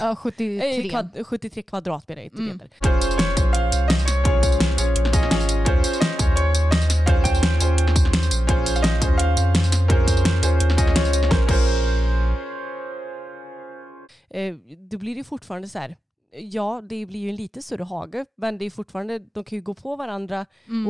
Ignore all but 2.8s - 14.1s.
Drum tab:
CC |----------------|----------------|----------------|----------------|
HH |x-x-x-x-x-x-x-x-|x-x-x-x-x-x-x-x-|x-x-x-x-x-x-x-x-|x-x-x-x-x-x-x-x-|
TB |--xx--x---x--xx-|--xx--x---x--xx-|--xx--x---x--xx-|--xx--x---x--xx-|
SD |----o-------o-o-|----o----o-oo---|----o-------o-o-|----o----o-oo---|
BD |o-----o---------|o-o-------o-----|o-----o---------|o-o-------o-----|

CC |----------------|----------------|--x-------------|----------------|
HH |x-x-x-x-x-x-x-x-|x-x-x-x-x-x-x-x-|----------------|----------------|
TB |--xx--x---x--xx-|--xx--x---x--xx-|----------------|----------------|
SD |----o-------o-o-|----o----o-oo--o|o---------------|----------------|
BD |o-----o---------|o-o-------o-----|o-o-------------|----------------|